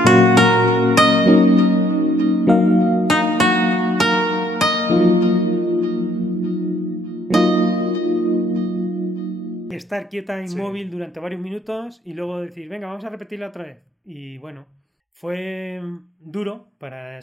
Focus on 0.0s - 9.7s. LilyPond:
<<
  \new Staff \with { instrumentName = "Koto" } { \time 4/4 \key ees \minor \tempo 4 = 99 ges'8 bes'4 ees''2 r8 | r4 ees'8 ges'4 bes'4 ees''8~ | ees''2.~ ees''8 r8 | ees''1 | }
  \new Staff \with { instrumentName = "FM electric piano" } { \time 4/4 \key ees \minor <bes, ges bes des' ges'>2 <ges bes des' ees'>2 | <ges bes ees' f''>1 | <f ges bes ees' f'>1 | <ges bes ees' f'>1 | }
>>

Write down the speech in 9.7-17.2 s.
y estar quieta inmóvil durante varios minutos y luego decir, venga, vamos a repetirla otra vez. Y bueno, fue duro, para,